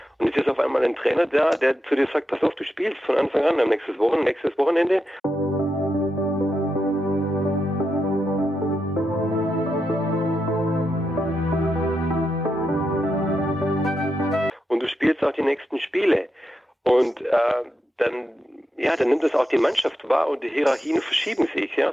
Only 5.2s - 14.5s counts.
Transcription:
<<
  \new Staff \with { instrumentName = "Flute" } { \time 4/4 \key g \major \tempo 4 = 129 r1 | r1 | r1 | r1 |
r2 r8 g''16 g''16 r8 e''8 | }
  \new Staff \with { instrumentName = "Supersaw synth" } { \time 4/4 \key g \major <d' g' b'>8. <d' g' e''>8. <d' g' d''>16 r16 <d' g' d''>8 <d' g' b'>16 <d' g' e''>16 r16 <d' g' b'>8.~ | <d' g' b'>8. <d' g' d''>16 r8 <d' g' e''>8 <d' g' b'>8 <d' g' b'>16 <d' g' e''>8 <d' g' a'>16 r8 | <e' a' c''>8. <e' a' e''>8. <e' a' d''>16 r16 <e' a' d''>8 <e' a' c''>16 <e' a' e''>16 r16 <e' a' c''>8. | r8. <e' g' d''>16 r8 <e' g' e''>8 <e' g' b'>8 r16 <e' g' e''>16 r8 <e' g' a'>8 |
<d' g' b'>8. <d' g' e''>8. <d' g' d''>16 r16 <d' g' d''>8 <d' g' b'>16 <d' g' e''>16 r16 <d' g' b'>8. | }
  \new Staff \with { instrumentName = "Analog synth pad" } { \time 4/4 \key g \major << { <g, b g' d''>1~ | <g, b g' d''>1 | <a, c' a' e''>1 | <e, b g' b'>1 |
<g, b g' d''>1 | } \\ { d1~ | d1 | e1~ | e1 |
d1 | } >> }
>>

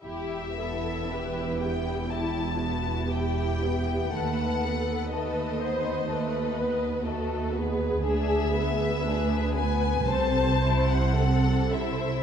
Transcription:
<<
  \new Staff \with { instrumentName = "Violin section" } { \time 4/4 \key e \minor \tempo 4 = 59 e''4. g''8 a''4 g''4 | fis''4 dis''2~ dis''8 r8 | e''4. gis''8 a''8. fis''8. e''8 | }
  \new Staff \with { instrumentName = "Viola section" } { \time 4/4 \key e \minor g'8 a'8 b'8 g'8 e'8 fis'8 g'4 | b'8 a'8 b'8 c''8 b'4 fis'8 gis'8~ | gis'4 b'8 b'8 c''4 a'4 | }
  \new Staff \with { instrumentName = "Violin section" } { \time 4/4 \key e \minor <e' g'>8 <b e'>8 <e' g'>8 <b e'>8 <e' g'>8 <b e'>8 <e' g'>8 <b e'>8 | <a a'>8 <b b'>8 <a a'>8 <b b'>8 <a a'>8 <b b'>8 <a a'>8 <b b'>8 | <d' gis'>8 <b b'>8 <d' gis'>8 <b b'>8 <c' a'>8 <e' c''>8 <c' a'>8 <e' c''>8 | }
  \new Staff \with { instrumentName = "Cello section" } { \clef bass \time 4/4 \key e \minor e,1 | dis,1 | d,2 c2 | }
  \new Staff \with { instrumentName = "Double bass section" } { \clef bass \time 4/4 \key e \minor e,,1 | dis,1 | d,2 c,2 | }
>>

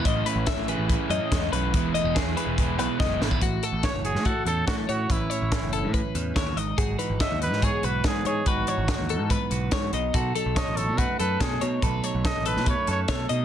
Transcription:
<<
  \new Staff \with { instrumentName = "Clean electric guitar" } { \time 4/4 \key e \major \tempo 4 = 143 dis''8 b'8 e''8 b'4 dis''4 b'8~ | b'8 dis''8 gis'8 b'4 b'8 dis''8 b'8 | fis'8 a'8 cis''4 fis'8 a'4 cis''8 | b'8 cis''4 a'8 b'4 cis''8 dis''8 |
gis'8 b'8 dis''4 gis'8 b'4 cis''8 | b'8 cis''4 a'8 b'4 cis''8 dis''8 | fis'8 a'8 cis''4 fis'8 a'4 cis''8 | b'8 cis''4 a'8 b'4 cis''8 dis''8 | }
  \new Staff \with { instrumentName = "Trumpet" } { \time 4/4 \key e \major r1 | r1 | r4 cis''8 gis'8 a'8 a'8 fis'8 fis'8 | e'2 r2 |
r4 e''8 b'8 cis''8 b'8 gis'8 gis'8 | fis'2 r2 | r4 dis''8 a'8 b'8 b'8 gis'8 r8 | r4 dis''8 b'8 cis''8 cis''8 a'8 r8 | }
  \new Staff \with { instrumentName = "Clean electric guitar" } { \time 4/4 \key e \major << { r8 cis'4 gis'4 cis'4. | r8 a16 b8. gis'4 b4 a16 b16 | e'8 fis'8 e'8 fis'8 e'8 cis'8 e'4 | cis'8 cis'8 cis'8 cis'8 e'8 cis'8 e'16 fis'16 dis'8 |
fis'8 dis'8 fis'8 dis'8 b8 fis'4 dis'8 | dis'8 dis'8 dis'8 dis'8 b8 fis'4 dis'8 | a'8 dis'8 a'8 dis'8 a8 a'4 dis'8 | a'8 dis'8 a'8 dis'8 a8 a'4 dis'8 | } \\ { <a, e>4. e4 e8 gis,8 fis,8 | e,4. e4 b,4. | a,4 e4. e4. | a,4 e4. e4 gis,8~ |
gis,8 e4. gis,4. gis,8~ | gis,8 e4. gis,4. b,8~ | b,8 fis4. fis,4. b,8~ | b,8 fis4. fis,4. b,8 | } >> }
  \new Staff \with { instrumentName = "Overdriven electric guitar" } { \time 4/4 \key e \major <a, e a cis' e'>8 <a cis' e'>8 <e a cis' e'>8 <a, e a cis' e'>8 <e a cis' e'>8 <a cis' e'>8 <a, e a cis' e'>8 <a cis' e'>8 | <e gis b e'>8 <gis b e'>8 <e gis b e'>8 <e gis b e'>8 <e gis b e'>8 <gis b e'>8 <e gis b e'>8 <gis b e'>8 | r1 | r1 |
r1 | r1 | r1 | r1 | }
  \new Staff \with { instrumentName = "Picked electric bass" } { \clef bass \time 4/4 \key e \major a,,8 r16 a,,16 r16 a,,8 a,,8 r16 fis,16 r16 e,8 b,,8 | e,,8. e,,8 e,16 r16 e,,8. b,,16 r16 fis,,8 gis,,8 | a,,8 r16 a,,8 fis,,8 a,8 r16 e,8 a,8 a,8 | a,,8 r16 a,,8 fis,,8 a,8 r16 e,8 dis,8 gis,,8 |
gis,,8 r16 gis,,8 dis,8 gis,8 r16 b,,8 gis,8 gis,8 | gis,,8 r16 gis,,8 dis,8 gis,8 r16 b,,8 gis,8 b,,8 | b,,8 r16 b,,8 a,,8 b,8 r16 fis,8 b,8 b,8 | b,,8 r16 b,,8 a,,8 b,8 r16 fis,8 r8 b,8 | }
  \new DrumStaff \with { instrumentName = "Drums" } \drummode { \time 4/4 <hh bd>8 hh8 <hh bd sn>8 hh8 <hh bd>8 hh8 <hh bd sn>8 hh8 | <hh bd>8 hh8 <hh bd sn>8 hh8 <hh bd>8 hh8 <bd sn>8 sn16 bd16 | <hh bd>8 hh8 <hh bd sn>8 hh16 sn16 <hh bd>8 hh8 <hh bd sn>8 hh8 | <hh bd>8 hh8 <hh bd sn>8 hh8 <hh bd>8 hh8 <hh bd sn>8 hh8 |
<hh bd>8 hh8 <hh bd sn>8 hh16 sn16 <hh bd>8 hh8 <hh bd sn>8 hh8 | <hh bd>8 hh8 <hh bd sn>8 hh8 <hh bd>8 hh8 <hh bd sn>8 hh8 | <hh bd>8 hh8 <hh bd sn>8 hh8 <hh bd>8 hh8 <hh bd sn>8 hh8 | <hh bd>8 hh8 <hh bd sn>8 hh16 sn16 <hh bd>8 hh8 <hh bd sn>8 hh8 | }
>>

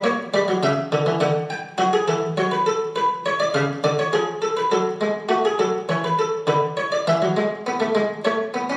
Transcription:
<<
  \new Staff \with { instrumentName = "Harpsichord" } { \time 3/4 \key fis \phrygian \tempo 4 = 102 cis''8 d''8 e''4 fis''8 g''8 | fis'16 gis'16 a'8 cis''16 b'16 a'8 b'8 cis''16 d''16 | eis''8 d''16 cis''16 gis'8 a'16 b'16 a'4 | fis'16 gis'16 a'8 cis''16 b'16 a'8 b'8 cis''16 d''16 |
e''2 cis''4 | }
  \new Staff \with { instrumentName = "Harpsichord" } { \clef bass \time 3/4 \key fis \phrygian ais8 g16 fis16 cis8 d16 e16 d4 | fis8 e8 fis2 | cis8 d8 eis4 fis8 gis8 | a8 fis8 e4 d4 |
e16 fis16 gis8 b16 a16 gis8 a8 b16 cis'16 | }
>>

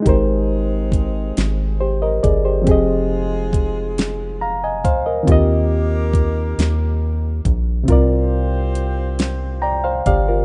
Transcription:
<<
  \new Staff \with { instrumentName = "Reed electric piano" } { \time 6/8 \key aes \lydian \tempo 4. = 46 << { r2 <g' c''>16 <bes' ees''>16 <aes' d''>16 <g' c''>16~ | <g' c''>16 r4. r16 <f'' bes''>16 <ees'' aes''>16 <c'' f''>16 <bes' ees''>16~ | <bes' ees''>16 r2 r8. | r2 <d'' g'' bes''>16 <c'' f''>16 <g' d'' f''>16 <f' bes'>16 | } \\ { <aes ees' g' bes' c''>2. | <f c' g' aes' ees''>2. | <ees c' f' g' ees''>2. | <c c' f' bes' d''>2. | } >> }
  \new Staff \with { instrumentName = "Horn section" } { \time 6/8 \key aes \lydian <aes c' ees' aes'>2~ <aes c' ees' aes'>8 r8 | <aes ees' f' aes'>2~ <aes ees' f' aes'>8 r8 | <bes ees' g' bes'>2~ <bes ees' g' bes'>8 r8 | <c' f' g' c''>2~ <c' f' g' c''>8 r8 | }
  \new Staff \with { instrumentName = "Analog synth bass" } { \clef bass \time 6/8 \key aes \lydian aes,,4. aes,,4 g,,8 | f,,2~ f,,8 d,8 | ees,4. ees,4 bes,,8 | c,2~ c,8 g,,8 | }
  \new DrumStaff \with { instrumentName = "Drums" } \drummode { \time 6/8 <hh bd>4 <hh bd>8 <hh sn>4 <hh bd>8 | <hh bd>4 <hh bd>8 <hh sn>4 <hh bd>8 | <hh bd>4 <hh bd>8 <hh sn>4 <hh bd>8 | <hh bd>4 hh8 <hh sn>4 <hh bd>8 | }
>>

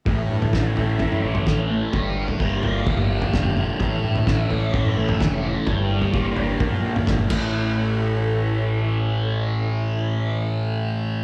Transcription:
<<
  \new Staff \with { instrumentName = "String machine" } { \time 4/4 \tempo 4 = 128 << { <a' e''>1 | <bes' f''>1 | <a' e''>1 | <bes' f''>2.~ <bes' f''>8 <e' a' cis'' e''>8~ |
<e' a' cis'' e''>1~ | <e' a' cis'' e''>1 | } \\ { <e' cis''>1 | <g' d''>1 | <e' cis''>1 | <g' d''>2 <f' d''>4. r8 |
r1 | r1 | } >> }
  \new Staff \with { instrumentName = "Distorted electric guitar" } { \time 4/4 a,4 cis'8 e'8 cis'8 a8 e8 a8 | g,4 bes8 f'8 bes8 f8 d8 f8 | a,4 cis'8 e'8 cis'8 a8 e8 a8 | g,4 bes8 d'8 bes,8 f8 bes,8 <a, e a>8~ |
<a, e a>1~ | <a, e a>1 | }
  \new Staff \with { instrumentName = "Harmonium" } { \clef bass \time 4/4 a,1~ | a,1~ | a,1~ | a,2.~ a,8 a,8~ |
a,1~ | a,1 | }
  \new Staff \with { instrumentName = "Picked electric bass" } { \clef bass \time 4/4 a,,8 g,8 a,,8 a,,8 a,8 a,,8 a,,4 | g,,4 g,,8 g,,8 g,,4 f,,4 | a,,8 g,8 a,,8 a,,8 a,8 a,,8 f,,4 | g,,4 g,,8 g,,8 bes,,4 g,,8 a,,8~ |
a,,1~ | a,,1 | }
  \new DrumStaff \with { instrumentName = "Drums" } \drummode { \time 4/4 <bd tomfh>8. tomfh16 <bd sn>8 tomfh8 <bd tomfh>16 toml8 <tomfh toml>16 <bd sn>4 | <bd tomfh>8. tomfh16 bd8 tomfh8 <bd tomfh>16 toml8 <tomfh toml>16 <bd sn>16 toml16 toml8 | <bd tomfh>8. tomfh16 <bd sn>8 tomfh8 <bd tomfh>16 toml8 <tomfh toml>16 <bd sn>4 | <bd tomfh>8. tomfh16 bd8 tomfh8 <bd tomfh>16 toml8 <tomfh toml>16 <bd sn>16 toml16 <cymc bd>8 |
r4 r4 r4 r4 | r4 r4 r4 r4 | }
>>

